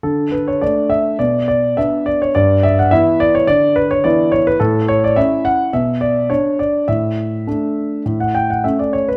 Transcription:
<<
  \new Staff \with { instrumentName = "Grand piano" } { \time 4/4 \key d \major \tempo 4 = 104 a'8 b'16 cis''16 d''8 e''8 d''8 d''8 e''8 d''16 cis''16 | d''8 e''16 fis''16 e''8 d''16 cis''16 d''8 b'16 cis''16 d''8 cis''16 b'16 | a'8 cis''16 d''16 e''8 fis''8 e''8 d''8 cis''8 d''8 | e''2~ e''16 fis''16 g''16 fis''16 e''16 d''16 cis''16 b'16 | }
  \new Staff \with { instrumentName = "Grand piano" } { \time 4/4 \key d \major d4 <a d'>4 b,4 <b d'>4 | g,4 <e b e'>4 d4 <e b e'>4 | a,4 <cis' e'>4 b,4 d'4 | a,4 <a d'>4 a,4 <a cis'>4 | }
>>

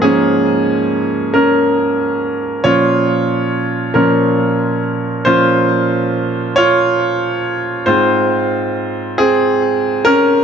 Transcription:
<<
  \new Staff \with { instrumentName = "Grand piano" } { \time 6/8 \key bes \dorian \tempo 4. = 46 <des' aes'>4 r8 <des' bes'>4 r8 | <f' des''>4. bes'4 r8 | <f' c''>4 r8 <f' des''>4 r8 | <f' c''>4 r8 <c' aes'>4 <des' bes'>8 | }
  \new Staff \with { instrumentName = "Grand piano" } { \clef bass \time 6/8 \key bes \dorian <aes, f bes>2. | <bes, f des'>8 r4 <bes, f des'>8 r4 | <bes, f des'>2. | <aes, aes c'>8 r2 r8 | }
>>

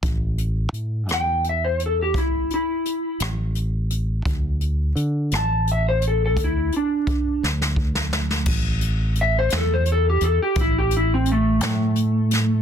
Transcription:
<<
  \new Staff \with { instrumentName = "Electric slide guitar" } { \time 12/8 \key d \major \tempo 4. = 57 r4. g''8 e''16 c''16 a'16 g'16 e'8 e'4 r4. | r4. a''8 e''16 c''16 a'16 a'16 e'8 d'4 r4. | r4 e''16 c''16 a'16 c''16 a'16 g'16 a'16 g'16 e'16 g'16 e'16 c'16 a2 | }
  \new Staff \with { instrumentName = "Fingered electric bass" } { \clef bass \time 12/8 \key d \major a,,4 a,8 e,4. a,,8 r4 a,,4. | d,4 d8 a,,4. d,8 r4 d,4. | a,,4. e,4 e,16 r16 a,,4. a,4. | }
  \new DrumStaff \with { instrumentName = "Drums" } \drummode { \time 12/8 <hh bd>8 hh8 hh8 <hh ss>8 hh8 hh8 <hh bd>8 hh8 hh8 <hh ss>8 hh8 hh8 | <hh bd>8 hh8 hh8 <hh ss>8 hh8 hh8 <hh bd>8 hh8 <hh bd>8 sn16 sn16 bd16 sn16 sn16 sn16 | <cymc bd>8 hh8 hh8 <hh sn>8 hh8 hh8 <hh bd>8 hh8 hh8 <hh sn>8 hh8 <hh sn>8 | }
>>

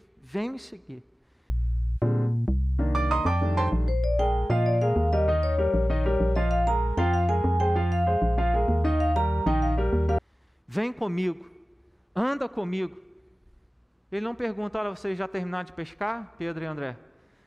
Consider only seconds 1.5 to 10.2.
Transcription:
<<
  \new Staff \with { instrumentName = "Vibraphone" } { \time 4/4 \key bes \mixolydian \tempo 4 = 193 r1 | r2. r8 c''8 | d''8 g''4 ees''8 d''8 f''4 ees''8~ | ees''8 des''2. ees''8 |
f''8 bes''4 g''8 f''8 aes''4 g''8~ | g''8 f''2. ees''8 | f''8 bes''4 g''8 f''8 r4 f''8 | }
  \new Staff \with { instrumentName = "Grand piano" } { \time 4/4 \key bes \mixolydian r1 | r8 <d'' d'''>8 <ees'' bes'' c''' ees'''>8 <d'' g'' a'' d'''>4 <c'' g'' a'' c'''>8 r4 | r8 <aes aes' bes'>4 <f f' f''>4 <aes aes' bes'>4 <g g' bes'>8 | <ees ees' ees''>4 <g g' bes'>4 <ees ees' ees''>8 <g g' bes'>4 <f f' f''>8~ |
<f f' f''>8 <aes aes' bes'>4 <f f' f''>4 <aes aes' bes'>4 <aes aes' c''>8 | <f f' f''>4 <aes aes' c''>4 <f f' f''>8 <aes aes' bes'>4 <ees ees' ees''>8~ | <ees ees' ees''>8 <g g' bes'>4 <ees ees' ees''>4 <g g' bes'>4 <g g' bes'>8 | }
  \new Staff \with { instrumentName = "Grand piano" } { \clef bass \time 4/4 \key bes \mixolydian r4. <d g aes c'>8 r2 | <ees bes d'>4. r8 <ees g a d'>4. r8 | r1 | r1 |
r1 | r1 | r1 | }
  \new Staff \with { instrumentName = "FM bass" } { \clef bass \time 4/4 \key bes \mixolydian bes,,4. bes,4. c,4~ | c,4. f,4. bes,,4~ | bes,,4. bes,4. ees,4~ | ees,4. bes,,4. bes,,4~ |
bes,,4. f,4. f,4~ | f,4. bes,,4. ees,4~ | ees,4. bes,,4. ees,4 | }
>>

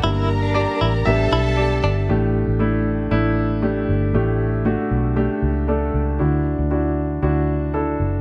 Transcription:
<<
  \new Staff \with { instrumentName = "Violin section" } { \time 4/4 \key a \mixolydian \tempo 4 = 117 <bes' bes''>2 <a' a''>2 | r1 | r1 | r1 | }
  \new Staff \with { instrumentName = "Clean electric guitar" } { \time 4/4 \key a \mixolydian e'8 r16 d'16 d'8 e'16 r8. e'16 r8. d'16 r16 | r1 | r1 | r1 | }
  \new Staff \with { instrumentName = "Upright piano" } { \time 4/4 \key a \mixolydian r4 <g' d''>4 <g' e''>4 <g' d''>8. r16 | <a d' g'>4 <a d' e'>4 <a d' e'>4 <a d' g'>4 | <a d' g'>4 <a d' fis'>4 <a d' g'>4 <a d' a' d''>4 | <d' e' fis'>4 <d' e' fis'>4 <d' e' fis'>4 <d' e' a'>4 | }
  \new Staff \with { instrumentName = "Upright piano" } { \clef bass \time 4/4 \key a \mixolydian <g bes d'>8 r4. <g b d'>8 r4. | a,4. r2 r8 | a,4. r2 r8 | d4. r2 r8 | }
  \new Staff \with { instrumentName = "Fingered electric bass" } { \clef bass \time 4/4 \key a \mixolydian g,,4~ g,,16 r16 a,,8 a,,8 b,,4 g,,8 | a,,8. a,,4~ a,,16 a,,4. g,,8 | a,,4~ a,,16 r16 b,,8. r16 cis,4 cis,8 | d,8. d,4~ d,16 d,4. fis,,8 | }
>>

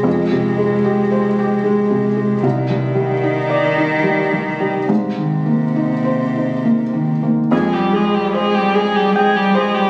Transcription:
<<
  \new Staff \with { instrumentName = "Viola" } { \time 3/4 \key f \minor \tempo 4 = 74 r2. | r2. | r2. | aes'16 g'16 aes'16 g'16 aes'16 g'16 aes'16 g'16 aes'16 g'16 aes'16 g'16 | }
  \new Staff \with { instrumentName = "Felt piano" } { \clef bass \time 3/4 \key f \minor \tuplet 3/2 { <f, aes>8 c8 aes8 g'8 c''8 g'8 aes8 c8 aes8 } | \tuplet 3/2 { c,8 g,8 g8 ees'8 d''8 ees'8 g8 g,8 g8 } | \tuplet 3/2 { aes,8 ees8 bes8 ees'8 c''8 ees'8 bes8 ees8 bes8 } | f,8 aes8 c''8 aes'8 g''8 c''8 | }
  \new Staff \with { instrumentName = "Cello" } { \clef bass \time 3/4 \key f \minor aes2. | ees2. | c2~ c8. r16 | aes16 g16 aes16 g16 aes16 g16 aes16 g16 aes16 g16 aes16 g16 | }
>>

